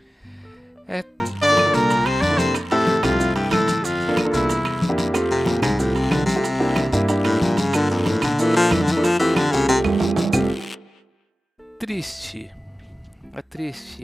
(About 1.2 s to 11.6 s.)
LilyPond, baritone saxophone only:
\new Staff \with { instrumentName = "Baritone saxophone" } { \clef bass \time 4/4 \key f \major \tempo 4 = 185 r8 d4 bes,4 c8 d8 c8 | r8 a,4 f,4 g,8 a,4 | f,4 r8 e,2 r8 | r8 c8 bes,8 aes,8 a,8 c8 d8 c8~ |
c2 r8 a,8 bes,8 des8 | d8 f,8 a,8 d8 e8 f8 \tuplet 3/2 { e8 d8 e8 } | f8 e8 d8 des8 c8 r4. | r1 | }